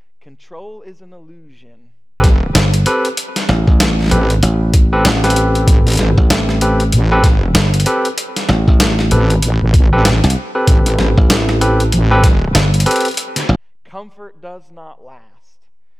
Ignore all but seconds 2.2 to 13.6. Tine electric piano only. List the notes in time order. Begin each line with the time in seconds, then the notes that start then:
2.87 C4 G4 A4 B4
4.11 C4 G4 A4 B4
4.93 C4 G4 A4 B4
5.24 C4 G4 A4 B4
6.62 C4 G4 A4 B4
7.12 C4 G4 A4 B4
7.86 C4 G4 A4 B4
9.11 C4 G4 A4 B4
9.93 C4 G4 A4 B4
10.55 C4 G4 A4 B4
11.61 C4 G4 A4 B4
12.11 C4 G4 A4 B4
12.86 C4 G4 A4 B4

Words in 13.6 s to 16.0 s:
Comfort does not last.